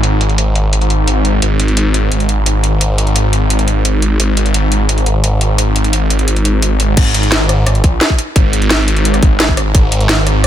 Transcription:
0.00 1.40 G#1 medium
0.00 closed hi-hat medium
0.21 closed hi-hat medium
0.29 closed hi-hat soft
0.38 closed hi-hat medium
0.55 closed hi-hat medium
0.73 closed hi-hat medium
0.81 closed hi-hat soft
0.90 closed hi-hat medium
1.08 closed hi-hat medium
1.25 closed hi-hat medium
1.42 6.95 G#1 medium
1.42 closed hi-hat medium
1.60 closed hi-hat medium
1.68 closed hi-hat soft
1.77 closed hi-hat medium
1.94 closed hi-hat medium
2.12 closed hi-hat medium
2.20 closed hi-hat soft
2.29 closed hi-hat medium
2.46 closed hi-hat medium
2.64 closed hi-hat medium
2.81 closed hi-hat medium
2.98 closed hi-hat medium
3.07 closed hi-hat soft
3.16 closed hi-hat medium
3.33 closed hi-hat medium
3.50 closed hi-hat medium
3.59 closed hi-hat soft
3.68 closed hi-hat medium
3.85 closed hi-hat medium
4.02 closed hi-hat medium
4.20 closed hi-hat medium
4.37 closed hi-hat medium
4.46 closed hi-hat soft
4.54 closed hi-hat medium
4.72 closed hi-hat medium
4.89 closed hi-hat loud
4.98 closed hi-hat soft
5.06 closed hi-hat medium
5.24 closed hi-hat medium
5.41 closed hi-hat medium
5.58 closed hi-hat loud
5.76 closed hi-hat medium
5.84 closed hi-hat soft
5.93 closed hi-hat medium
6.10 closed hi-hat medium
6.19 closed hi-hat soft
6.28 closed hi-hat loud
6.36 closed hi-hat soft
6.45 closed hi-hat medium
6.62 closed hi-hat medium
6.80 closed hi-hat medium
6.97 7.82 G#1 loud
6.97 kick loud
6.97 closed hi-hat loud
6.97 crash loud
7.14 closed hi-hat medium
7.23 closed hi-hat soft
7.32 snare loud
7.32 closed hi-hat medium
7.49 cross-stick soft
7.49 closed hi-hat medium
7.66 cross-stick medium
7.66 closed hi-hat loud
7.75 closed hi-hat soft
7.84 8.00 A#1 loud
7.84 kick loud
7.84 closed hi-hat medium
8.01 snare loud
8.01 closed hi-hat medium
8.10 kick medium
8.18 closed hi-hat medium
8.36 9.21 G#1 loud
8.36 kick loud
8.36 closed hi-hat loud
8.53 closed hi-hat medium
8.62 closed hi-hat soft
8.71 snare loud
8.71 closed hi-hat medium
8.88 closed hi-hat medium
8.97 closed hi-hat soft
9.05 closed hi-hat medium
9.14 cross-stick soft
9.14 closed hi-hat soft
9.23 9.73 G#1 loud
9.23 kick loud
9.23 closed hi-hat medium
9.40 snare loud
9.40 closed hi-hat medium
9.49 kick medium
9.57 cross-stick medium
9.57 closed hi-hat medium
9.75 10.47 G#1 loud
9.75 kick loud
9.75 closed hi-hat medium
9.92 closed hi-hat medium
10.01 closed hi-hat soft
10.09 snare loud
10.09 closed hi-hat medium
10.27 cross-stick soft
10.27 closed hi-hat medium

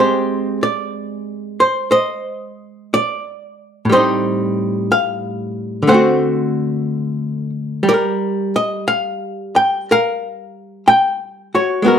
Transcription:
0.00 3.87 G#3 medium
0.00 3.88 C4 medium
0.00 1.90 G4 medium
0.00 0.57 C5 medium
0.63 1.60 D5 medium
1.60 1.90 C5 medium
1.91 3.84 C5 medium
1.91 2.92 D#5 medium
2.94 3.86 D5 medium
3.85 5.85 A2 soft
3.89 5.87 G3 soft
3.89 5.89 C4 soft
3.89 4.91 C5 medium
3.89 4.92 D#5 medium
3.97 5.90 D#4 soft
4.92 5.84 F5 medium
5.83 7.83 D3 soft
5.87 7.83 A3 soft
5.87 7.88 C4 medium
5.87 7.82 C5 medium
5.87 7.49 F#5 medium
5.94 7.89 F#4 medium
7.83 11.81 G3 soft
7.89 7.93 A#4 medium
7.89 7.93 D5 medium
7.94 9.90 A#4 soft
8.56 8.87 D#5 medium
8.88 9.54 F5 medium
9.56 9.88 G5 medium
9.91 11.82 A#4 medium
9.91 10.83 F5 medium
10.88 11.53 G5 loud
11.55 11.85 F#4 soft
11.55 11.87 C#5 medium
11.82 11.98 G#3 soft
11.82 11.98 B3 medium
11.82 11.98 F#4 medium
11.88 11.98 A#4 medium

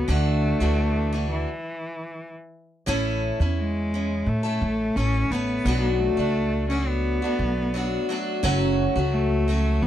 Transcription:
0.00 0.12 B3 medium
0.08 0.51 D2 loud
0.08 0.60 D3 medium
0.08 0.61 E3 medium
0.08 0.61 A3 medium
0.08 1.31 A3 loud
0.08 0.60 D4 medium
0.08 0.59 F#4 medium
0.60 1.44 D2 medium
0.60 1.14 D3 medium
0.60 1.11 E3 medium
0.60 1.13 A3 medium
0.60 1.13 D4 medium
0.60 1.13 F#4 medium
1.13 1.48 E3 medium
1.13 1.48 A3 medium
1.13 1.49 D4 medium
1.13 1.49 F#4 medium
1.32 2.32 E3 medium
2.86 3.30 A1 medium
2.86 3.39 A2 medium
2.86 3.39 E3 medium
2.86 3.40 A3 medium
2.86 3.40 C#4 medium
2.86 3.40 E4 medium
2.86 3.40 A4 loud
3.40 4.22 E2 medium
3.40 3.93 C#4 medium
3.40 3.92 E4 medium
3.58 4.30 G#3 medium
3.94 4.44 C#4 medium
3.94 4.43 E4 medium
4.26 4.55 A2 medium
4.26 4.98 A3 medium
4.43 4.96 A3 soft
4.43 4.97 C#4 soft
4.43 4.96 E4 medium
4.43 4.95 A4 medium
4.62 4.90 A1 medium
4.96 5.24 A1 loud
4.96 5.30 A3 medium
4.96 5.33 C#4 loud
4.96 5.31 C#4 medium
4.96 5.32 E4 medium
4.96 5.33 A4 medium
5.31 5.59 A1 medium
5.31 5.66 A3 medium
5.31 6.01 B3 loud
5.31 5.66 C#4 medium
5.31 5.67 E4 medium
5.31 5.67 A4 medium
5.65 6.08 B1 loud
5.65 6.18 B2 medium
5.65 6.18 F#3 medium
5.65 6.18 A3 medium
5.65 6.18 D4 medium
5.65 6.16 F#4 medium
6.00 6.69 A3 loud
6.17 7.18 C#2 medium
6.17 6.70 A3 soft
6.17 6.70 D4 medium
6.17 6.69 F#4 medium
6.70 7.22 F#3 medium
6.70 7.22 A3 medium
6.70 6.89 C#4 medium
6.70 7.23 D4 medium
6.70 7.21 F#4 medium
6.87 8.09 B3 medium
7.22 7.74 A3 medium
7.22 7.75 D4 soft
7.22 7.74 F#4 medium
7.39 7.96 B1 medium
7.74 8.08 F#3 medium
7.74 8.09 A3 medium
7.74 8.10 D4 medium
7.74 8.10 F#4 medium
8.09 8.42 F#3 medium
8.09 8.43 A3 medium
8.09 8.45 D4 medium
8.09 8.44 F#4 medium
8.43 8.86 F#1 loud
8.43 8.95 F#2 medium
8.43 8.96 C#3 loud
8.43 8.96 F#3 loud
8.43 8.96 A3 loud
8.43 8.96 C#4 medium
8.43 8.94 F#4 loud
8.95 9.78 C#2 loud
8.95 9.47 F#3 medium
8.95 9.48 A3 medium
8.95 9.48 C#4 medium
8.95 9.48 F#4 medium
9.13 9.84 A3 medium
9.48 9.87 F#3 medium
9.48 9.87 A3 medium
9.48 9.87 C#4 medium
9.48 9.87 F#4 medium
9.82 9.87 F#2 loud
9.82 9.87 B3 medium

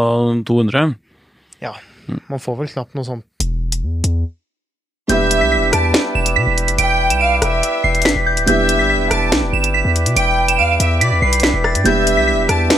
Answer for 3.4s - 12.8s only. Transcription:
3.40 3.84 E1 loud
3.40 closed hi-hat medium
3.72 closed hi-hat medium
3.83 4.03 E2 medium
4.04 4.24 E2 loud
4.04 closed hi-hat medium
5.08 5.43 E1 loud
5.08 8.43 G3 medium
5.08 8.43 B3 medium
5.08 8.44 D4 medium
5.08 11.82 E4 medium
5.08 8.44 E4 medium
5.08 8.44 G4 medium
5.08 11.82 B4 medium
5.08 12.77 D5 medium
5.08 5.69 E5 loud
5.08 12.77 G5 medium
5.08 5.39 G6 medium
5.08 closed hi-hat medium
5.31 closed hi-hat medium
5.41 5.59 B1 loud
5.41 5.50 B6 medium
5.52 5.70 B6 medium
5.57 5.72 E1 loud
5.73 5.93 E2 loud
5.73 5.93 A5 medium
5.73 5.91 D7 medium
5.73 cross-stick medium
5.73 closed hi-hat medium
5.94 finger snap loud
5.94 snare loud
5.94 closed hi-hat medium
6.15 6.38 E1 loud
6.15 6.33 E7 medium
6.26 closed hi-hat medium
6.36 6.46 B2 loud
6.36 6.76 B6 medium
6.47 6.70 E1 loud
6.58 closed hi-hat medium
6.68 6.78 F1 loud
6.68 closed hi-hat medium
6.78 7.12 E1 loud
6.78 7.18 G5 loud
6.78 7.08 D7 loud
6.78 closed hi-hat medium
7.10 7.40 B1 loud
7.10 7.19 E7 medium
7.10 closed hi-hat medium
7.21 7.41 F5 medium
7.21 7.60 D7 medium
7.42 7.62 E1 loud
7.42 8.02 E5 medium
7.42 cross-stick loud
7.42 closed hi-hat medium
7.63 closed hi-hat medium
7.84 8.07 E1 loud
7.84 8.02 C7 medium
7.95 closed hi-hat soft
8.02 8.15 G1 loud
8.02 8.24 B6 medium
8.02 snare loud
8.02 closed hi-hat medium
8.06 finger snap loud
8.06 closed hi-hat medium
8.16 8.38 E1 loud
8.26 8.45 G6 medium
8.37 8.47 D1 loud
8.37 closed hi-hat medium
8.46 8.81 E1 loud
8.46 11.81 G3 medium
8.46 11.81 B3 medium
8.46 11.82 D4 medium
8.46 11.82 E4 medium
8.46 11.82 G4 medium
8.46 9.07 E5 loud
8.46 8.77 G6 loud
8.46 closed hi-hat medium
8.69 closed hi-hat medium
8.79 8.97 G1 loud
8.79 8.88 B6 medium
8.90 9.08 B6 medium
8.95 9.10 E1 loud
9.11 9.34 E1 loud
9.11 9.31 A5 medium
9.11 9.29 D7 medium
9.11 cross-stick loud
9.11 closed hi-hat medium
9.32 9.44 B1 loud
9.32 finger snap medium
9.32 snare loud
9.32 closed hi-hat medium
9.43 9.53 E1 loud
9.53 9.84 G1 loud
9.53 9.72 E7 medium
9.64 closed hi-hat medium
9.74 10.14 B6 medium
9.85 10.07 E2 loud
9.96 closed hi-hat medium
10.06 10.16 B2 loud
10.06 closed hi-hat medium
10.17 10.60 E1 loud
10.17 10.56 G5 loud
10.17 10.46 D7 loud
10.17 closed hi-hat medium
10.48 10.57 E7 medium
10.48 closed hi-hat medium
10.59 10.79 E2 loud
10.59 10.79 F5 medium
10.59 10.98 D7 medium
10.80 11.03 E2 loud
10.80 11.00 E5 medium
10.80 closed hi-hat medium
11.01 11.13 B2 loud
11.01 11.21 D5 medium
11.01 11.19 B6 medium
11.01 closed hi-hat medium
11.12 11.22 E2 loud
11.22 11.53 B1 loud
11.22 11.42 B4 medium
11.22 11.40 C7 medium
11.33 closed hi-hat medium
11.40 11.62 B6 medium
11.40 snare loud
11.40 closed hi-hat medium
11.44 finger snap loud
11.44 closed hi-hat soft
11.54 11.76 E1 loud
11.64 11.83 A6 medium
11.64 cross-stick medium
11.75 11.85 G2 loud
11.75 closed hi-hat medium
11.84 12.19 E1 loud
11.84 12.77 G3 medium
11.84 12.77 B3 medium
11.84 12.77 D4 medium
11.84 12.77 E4 medium
11.84 12.77 G4 medium
11.84 12.77 B4 medium
11.84 12.45 E5 loud
11.84 12.15 G6 medium
11.84 closed hi-hat medium
12.07 closed hi-hat medium
12.17 12.35 B1 loud
12.17 12.26 B6 medium
12.28 12.46 B6 medium
12.33 12.48 E1 loud
12.49 12.69 E2 loud
12.49 12.69 A5 medium
12.49 12.67 D7 medium
12.49 cross-stick medium
12.49 closed hi-hat medium
12.70 finger snap medium
12.70 snare loud
12.70 closed hi-hat medium

